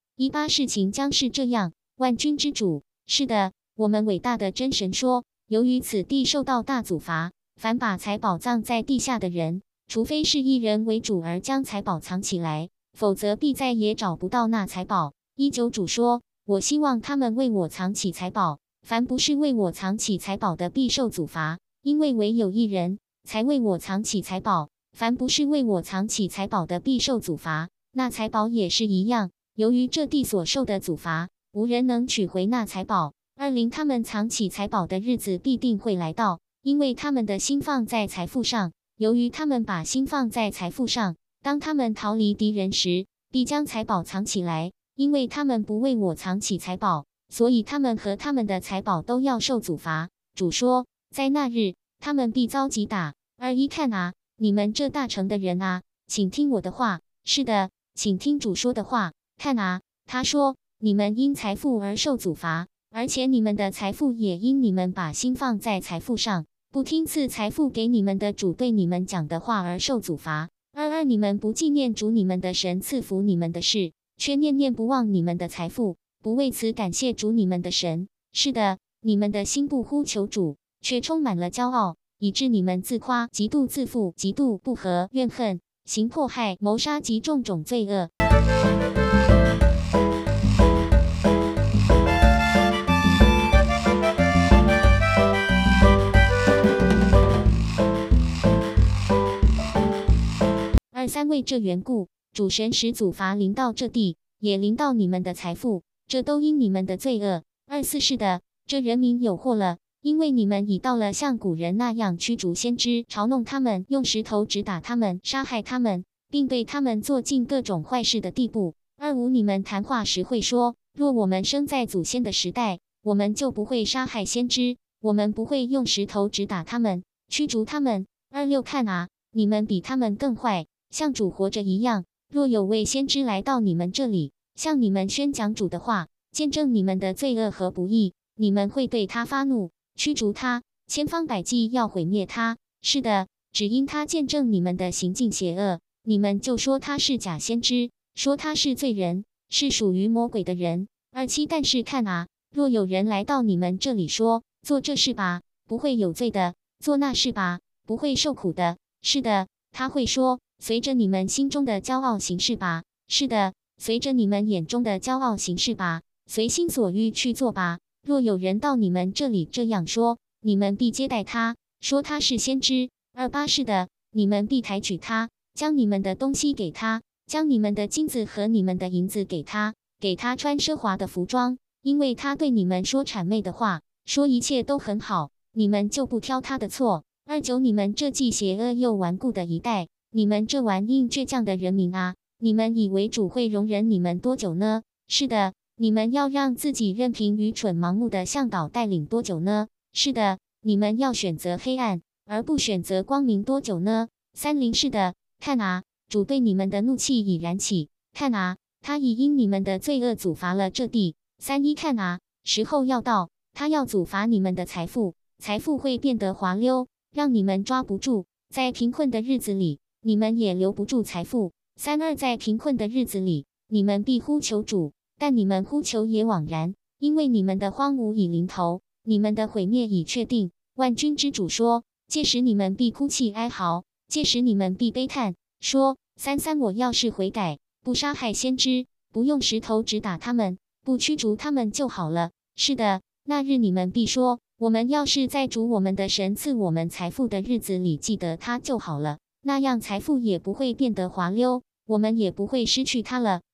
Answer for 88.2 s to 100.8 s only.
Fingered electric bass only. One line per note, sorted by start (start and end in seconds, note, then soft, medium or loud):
88.31 88.83 A1 loud
88.96 89.09 C2 medium
89.12 89.25 C2 medium
89.29 89.55 A1 loud
89.61 90.14 E1 medium
90.26 90.40 G#1 medium
90.43 90.56 G#1 loud
90.59 90.85 E1 loud
90.92 91.44 E1 loud
91.57 91.70 G#1 medium
91.73 91.86 G#1 medium
91.90 92.16 E1 loud
92.22 92.74 D2 loud
92.88 93.01 F2 medium
93.04 93.17 F2 medium
93.20 93.46 D2 loud
93.53 94.05 D2 medium
94.18 94.31 F2 medium
94.35 94.48 F2 loud
94.51 94.77 D2 loud
94.84 95.36 G1 medium
95.49 95.62 B1 medium
95.66 95.79 B1 medium
95.82 96.08 G1 loud
96.14 96.67 G1 medium
96.80 96.93 B1 medium
96.96 97.09 B1 medium
97.13 97.39 G1 loud
97.45 97.98 A1 medium
98.11 98.37 E2 medium
98.44 98.57 A1 medium
98.77 99.29 G1 medium
99.42 99.69 D2 medium
99.76 99.89 D2 medium
100.08 100.61 A1 medium
100.74 100.78 E2 medium